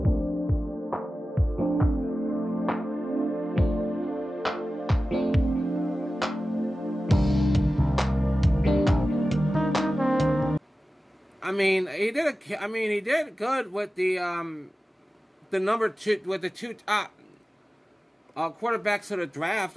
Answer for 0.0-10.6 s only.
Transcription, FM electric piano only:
\new Staff \with { instrumentName = "FM electric piano" } { \time 4/4 \key c \dorian \tempo 4 = 68 <f a c' d'>4.~ <f a c' d'>16 <f a c' d'>2~ <f a c' d'>16 | <f a c' d'>4.~ <f a c' d'>16 <f a c' d'>2~ <f a c' d'>16 | <ees g bes d'>4.~ <ees g bes d'>16 <ees g bes d'>2~ <ees g bes d'>16 | }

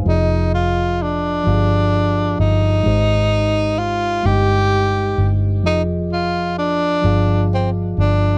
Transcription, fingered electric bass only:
\new Staff \with { instrumentName = "Fingered electric bass" } { \clef bass \time 6/8 \key f \dorian \tempo 4. = 43 f,,4. g,,4 g,,8 | aes,,4. g,,4 g,,8 | f,,4. g,,4 g,,8 | }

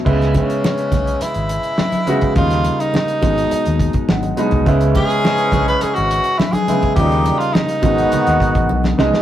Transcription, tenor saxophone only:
\new Staff \with { instrumentName = "Tenor saxophone" } { \time 4/4 \key cis \minor \tempo 4 = 104 r8 cis'4. e'2 | eis'8. dis'2~ dis'8. r8 | r8 gis'4~ gis'16 b'16 gis'16 fis'8. e'16 gis'8. | g'8. eis'16 dis'2~ dis'8 r8 | }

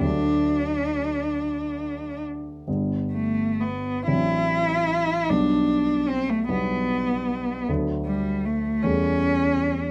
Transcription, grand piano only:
\new Staff \with { instrumentName = "Grand piano" } { \clef bass \time 6/8 \key g \major \tempo 4. = 50 <d, fis a d'>2. | <g,, g b d'>4. <a,, fis c' d'>4. | <b,, g b d'>4. <b,, g b d'>4. | <d, fis a d'>4. <e, g a cis'>4. | }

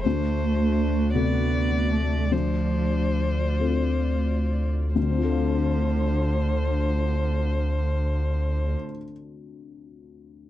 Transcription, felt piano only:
\new Staff \with { instrumentName = "Felt piano" } { \time 6/8 \key d \minor \tempo 4. = 43 d,4. <c fis' a'>4. | d,4. <c' f' a'>4. | <d, d c' f' a' f''>2.~ | <d, d c' f' a' f''>2. | }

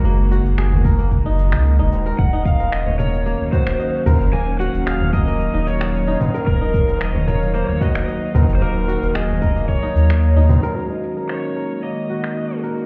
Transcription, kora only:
\new Staff \with { instrumentName = "Kora" } { \time 4/4 \key ees \minor \tempo 4 = 112 bes16 r16 ges'16 r16 aes'8 bes'16 bes8 ees'8 ees''8 ees'8 bes'16 | r16 ees'16 r16 bes'8 des''16 bes'16 r16 bes16 r16 ges'16 r16 ees''16 r16 bes'8 | bes16 r16 ges'16 r16 aes'8 bes'16 bes8 ees'8 ees''8 ees'8 bes'16 | r16 ees'16 r16 bes'8 des''16 bes'16 r16 bes16 r16 ges'16 r16 ees''16 r16 bes'8 |
bes16 r16 ges'16 r16 aes'8 bes'16 bes8 ees'8 ees''8 ees'8 bes'16 | r16 ees'16 r16 bes'8 des''16 bes'16 r16 bes16 r16 ges'16 r16 ees''16 r16 bes'8 | }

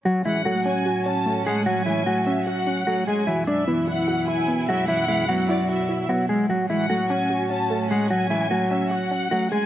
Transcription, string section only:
\new Staff \with { instrumentName = "String section" } { \clef bass \time 4/4 \key fis \minor \tempo 4 = 149 << { <a, cis'>1~ | <a, cis'>1 | <fis, b, e'>1~ | <fis, b, e'>1 |
<a, cis'>1~ | <a, cis'>1 | } \\ { fis1~ | fis1~ | fis1~ | fis1~ |
fis1~ | fis1 | } >> }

